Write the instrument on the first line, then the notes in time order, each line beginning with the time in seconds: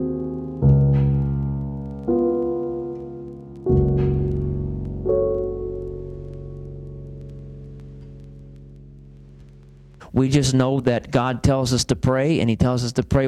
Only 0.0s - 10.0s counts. grand piano
Already playing: D#2 C4 F#4 G#4
0.62 C#2
2.08 B3 F4
3.66 F#1 C#2 F#4
5.06 F#4 A4 C#5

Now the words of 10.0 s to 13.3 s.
We just know that God tells us to pray, and He tells us to pray